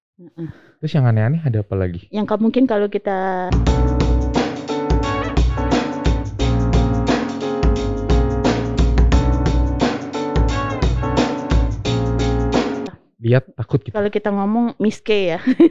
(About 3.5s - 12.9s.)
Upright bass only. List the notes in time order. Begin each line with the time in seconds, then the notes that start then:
Already playing: A#1
3.67 B1
4.90 A1
5.37 B1
6.06 A1
6.40 A#1
7.63 G#1
8.10 B1
8.44 A#1
8.79 A#1
9.12 B1
10.36 A1
10.83 B1
11.51 A1
11.85 A#1